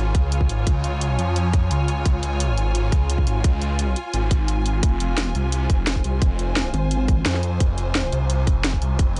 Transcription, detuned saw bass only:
0.00 0.13 G#1 loud
0.15 0.48 C#2 loud
0.49 0.65 G#1 loud
0.67 0.83 C#2 loud
0.84 1.17 C#2 loud
1.19 1.69 F2 loud
1.71 2.04 C#2 loud
2.06 2.21 C#2 medium
2.23 2.56 C#2 medium
2.58 2.91 G#1 loud
2.92 3.26 C#2 medium
3.27 3.43 G#1 loud
3.44 3.60 C#2 medium
3.62 3.95 C#2 loud
4.14 4.82 G#1 medium
4.83 4.99 F1 medium
5.00 5.34 F1 loud
5.35 5.68 C2 loud
5.70 6.03 F1 loud
6.04 6.20 C2 loud
6.22 6.38 F1 loud
6.39 6.72 F1 loud
7.26 7.59 F2 loud
7.60 7.76 F1 loud
7.78 8.11 F1 loud
8.12 8.46 C2 medium
8.47 8.80 F1 loud
8.82 8.98 C2 loud
8.99 9.15 F1 medium

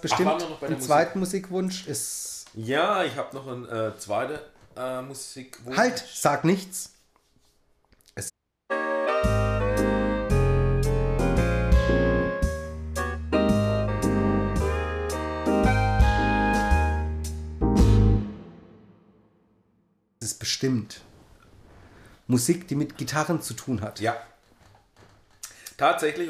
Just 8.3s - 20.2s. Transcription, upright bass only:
9.24 10.26 G#1 medium
10.30 11.32 F1 medium
11.36 12.21 A#1 medium
12.25 muted upright bass stroke soft
12.42 13.45 D#2 medium
13.49 13.99 G#1 medium
14.02 14.52 G1 medium
14.56 15.59 D#2 medium
15.63 16.67 G#1 medium
16.71 17.57 D#2 medium
17.61 17.77 A#1 medium
17.78 18.12 G#1 medium

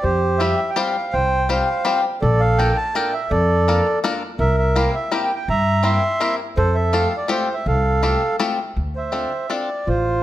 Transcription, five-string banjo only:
0.40 0.59 G3 medium
0.40 0.59 C4 medium
0.40 0.59 F4 medium
0.40 0.59 G4 medium
0.40 0.59 C5 medium
0.76 0.95 G3 medium
0.76 0.95 C4 medium
0.76 0.95 F4 medium
0.76 0.95 G4 medium
0.76 0.96 C5 medium
1.49 1.68 G3 medium
1.49 1.68 C4 medium
1.49 1.68 F4 medium
1.49 1.68 G4 medium
1.49 1.68 C5 medium
1.85 2.04 G3 medium
1.85 2.04 C4 medium
1.85 2.04 F4 medium
1.85 2.04 G4 medium
1.85 2.04 C5 medium
2.59 2.77 A#3 medium
2.59 2.77 D4 medium
2.59 2.77 F4 medium
2.59 2.77 A4 medium
2.59 2.77 A#4 medium
2.95 3.13 A#3 medium
2.95 3.13 D4 medium
2.95 3.13 F4 medium
2.95 3.14 A4 medium
2.95 3.14 A#4 medium
3.68 3.86 A#3 medium
3.68 3.86 D4 medium
3.68 3.86 F4 medium
3.68 3.86 A4 medium
3.68 3.86 A#4 medium
4.04 4.22 A#3 medium
4.04 4.22 D4 medium
4.04 4.22 F4 medium
4.04 4.22 A4 medium
4.04 4.22 A#4 loud
4.76 4.95 A#3 medium
4.76 4.94 C4 medium
4.76 4.95 E4 medium
4.76 4.95 G4 medium
4.76 4.95 A#4 medium
5.12 5.30 A#3 medium
5.12 5.30 C4 medium
5.12 5.30 E4 medium
5.12 5.30 G4 medium
5.12 5.30 A#4 medium
5.83 6.03 A#3 medium
5.83 6.02 C4 medium
5.83 6.02 E4 medium
5.83 6.02 G4 medium
5.83 6.02 A#4 medium
6.20 6.39 A#3 medium
6.20 6.39 C4 medium
6.20 6.39 E4 medium
6.20 6.39 G4 medium
6.20 6.39 A#4 medium
6.93 7.12 A3 medium
6.93 7.12 C4 medium
6.93 7.12 F4 medium
6.93 7.12 G4 medium
6.93 7.12 A4 medium
7.28 7.48 A3 medium
7.28 7.48 C4 medium
7.28 7.48 F4 medium
7.28 7.48 G4 medium
7.28 7.48 A4 medium
8.03 8.21 A3 medium
8.03 8.22 C4 medium
8.03 8.22 F4 medium
8.03 8.22 G4 medium
8.03 8.22 A4 medium
8.39 8.58 A3 medium
8.39 8.58 C4 medium
8.39 8.59 F4 medium
8.39 8.59 G4 medium
8.39 8.58 A4 medium
9.12 9.32 C4 medium
9.12 9.32 D4 medium
9.12 9.32 F4 medium
9.12 9.32 A4 medium
9.50 9.69 C4 medium
9.50 9.69 D4 medium
9.50 9.69 F4 medium
9.50 9.69 A4 medium

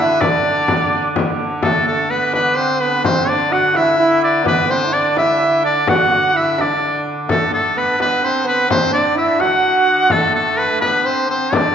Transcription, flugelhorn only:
0.00 0.22 E4 medium
0.23 1.12 D4 medium
1.64 1.86 A3 medium
1.86 2.11 A3 medium
2.10 2.34 B3 medium
2.34 2.59 B3 medium
2.57 2.83 C4 medium
2.81 3.06 B3 medium
3.05 3.31 C4 medium
3.30 3.53 D4 medium
3.52 3.76 F#4 medium
3.74 3.97 E4 medium
3.98 4.45 E4 loud
4.44 4.70 B3 medium
4.68 4.87 C4 medium
4.85 4.94 E4 medium
4.92 5.18 D4 medium
5.17 5.66 E4 medium
5.64 5.87 D4 medium
5.88 6.09 F#4 medium
6.10 6.36 F#4 medium
6.34 6.61 E4 medium
6.59 7.03 D4 medium
7.29 7.51 A3 medium
7.54 7.75 A3 medium
7.76 7.98 B3 medium
7.99 8.25 B3 medium
8.23 8.46 C4 medium
8.44 8.70 B3 medium
8.68 8.94 C4 medium
8.92 9.18 D4 medium
9.16 9.41 E4 medium
9.39 10.12 F#4 medium
10.10 10.83 A3 medium
10.81 11.06 B3 medium
11.05 11.28 C4 medium
11.28 11.55 C4 medium
11.53 11.74 D4 medium

